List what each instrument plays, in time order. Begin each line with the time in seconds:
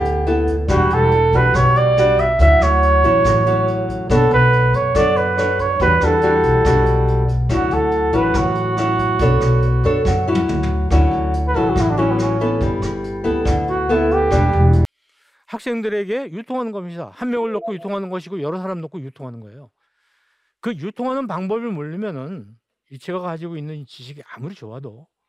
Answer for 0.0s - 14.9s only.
Already playing: upright bass D2, nylon-string guitar D3 B3 E4 A4, flugelhorn G4
0.05 closed hi-hat
0.26 nylon-string guitar B3 E4 A4, closed hi-hat
0.47 kick, closed hi-hat
0.68 upright bass E1, nylon-string guitar E3 G3 D4 F#4, flugelhorn F#4, kick, cross-stick, closed hi-hat
0.90 upright bass E1, flugelhorn A4, closed hi-hat
1.11 closed hi-hat
1.32 upright bass B1, nylon-string guitar G3 D4 F#4, kick, closed hi-hat
1.36 flugelhorn B4
1.54 upright bass B1, nylon-string guitar B2, flugelhorn C#5, kick, cross-stick, closed hi-hat
1.76 flugelhorn D5, closed hi-hat
1.97 nylon-string guitar G3 D4 F#4, cross-stick, closed hi-hat
2.18 flugelhorn E5, kick, closed hi-hat
2.39 upright bass D2, nylon-string guitar D3 F#3 C#4 E4, flugelhorn E5, kick, closed hi-hat
2.60 upright bass D2, flugelhorn C#5, cross-stick, closed hi-hat
2.83 closed hi-hat
3.03 upright bass A1, nylon-string guitar F#3 C#4 E4, kick, closed hi-hat
3.24 upright bass A1, nylon-string guitar A2, kick, cross-stick, closed hi-hat
3.46 nylon-string guitar F#3 C#4 E4, closed hi-hat
3.68 closed hi-hat
3.89 kick, closed hi-hat
4.10 upright bass B1, nylon-string guitar B3 D4 A4 C#5, flugelhorn A4, kick, cross-stick, closed hi-hat
4.31 upright bass B1, flugelhorn B4, closed hi-hat
4.53 closed hi-hat
4.73 upright bass F#2, flugelhorn C#5, kick, closed hi-hat
4.95 upright bass F#2, nylon-string guitar F#3 D4 A4 C#5, flugelhorn D5, kick, cross-stick, closed hi-hat
5.16 flugelhorn B4, closed hi-hat
5.38 nylon-string guitar D4 A4 C#5, cross-stick, closed hi-hat
5.59 flugelhorn C#5, kick, closed hi-hat
5.80 upright bass E2, nylon-string guitar E3 G3 D4 F#4, flugelhorn B4, kick, closed hi-hat
6.01 upright bass E2, nylon-string guitar G3 D4 F#4, flugelhorn A4, cross-stick, closed hi-hat
6.21 nylon-string guitar G3 D4 F#4, closed hi-hat
6.43 upright bass B1, kick, closed hi-hat
6.65 upright bass B1, nylon-string guitar B2 G3 D4 F#4, kick, cross-stick, closed hi-hat
6.86 closed hi-hat
7.08 closed hi-hat
7.28 kick, closed hi-hat
7.49 upright bass D2, nylon-string guitar D3 F#3 C#4 E4, flugelhorn F#4, kick, cross-stick, closed hi-hat
7.71 upright bass D2, flugelhorn A4, closed hi-hat
7.91 closed hi-hat
8.12 upright bass A1, nylon-string guitar F#3 C#4 E4, flugelhorn B4, kick, closed hi-hat
8.34 upright bass A1, nylon-string guitar A2, flugelhorn F#4, kick, cross-stick, closed hi-hat
8.55 closed hi-hat
8.77 nylon-string guitar F#3 C#4 E4, cross-stick, closed hi-hat
8.98 kick, closed hi-hat
9.19 upright bass B1, nylon-string guitar B3 D4 A4 C#5, kick, closed hi-hat
9.41 upright bass B1, cross-stick, closed hi-hat
9.62 closed hi-hat
9.83 upright bass F#2, nylon-string guitar D4 A4 C#5, kick, closed hi-hat
10.05 upright bass F#2, nylon-string guitar F#3, kick, snare
10.28 nylon-string guitar F#3 C#4 E4
10.35 high tom
10.48 upright bass D2, mid tom
10.63 mid tom
10.90 upright bass D2, nylon-string guitar D3 F#3 C#4 E4, kick, cross-stick, closed hi-hat
11.11 upright bass D2, closed hi-hat
11.33 closed hi-hat
11.47 flugelhorn B4
11.54 upright bass A1, nylon-string guitar F#3 C#4 E4, flugelhorn A4, closed hi-hat
11.70 flugelhorn F#4
11.76 upright bass A1, nylon-string guitar A2, kick, cross-stick, closed hi-hat
11.81 flugelhorn E4
11.90 flugelhorn D4
11.98 nylon-string guitar F#3 C#4 E4, flugelhorn C#4, closed hi-hat
12.11 flugelhorn B3
12.19 cross-stick, closed hi-hat
12.23 flugelhorn C#4
12.40 nylon-string guitar B3 E4 A4, closed hi-hat
12.61 upright bass G1, nylon-string guitar G3, kick, closed hi-hat
12.82 upright bass G1, cross-stick, closed hi-hat
13.04 closed hi-hat
13.24 upright bass D2, nylon-string guitar B3 E4 A4, closed hi-hat
13.45 upright bass D2, nylon-string guitar D3, kick, cross-stick, closed hi-hat
13.68 flugelhorn F#4, closed hi-hat
13.89 nylon-string guitar B3 E4 A4, flugelhorn E4, closed hi-hat
14.11 flugelhorn G4, closed hi-hat
14.31 upright bass E1, nylon-string guitar E3 G3 D4, kick, cross-stick, closed hi-hat
14.52 upright bass E1, closed hi-hat
14.73 closed hi-hat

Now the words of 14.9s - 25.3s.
학생들에게 유통하는 겁니다. 한 명을 놓고 유통하는 것이고 여러 사람 놓고 유통하는 거예요. 그 유통하는 방법을 모르면은 제가 가지고 있는 지식이 아무리 좋아도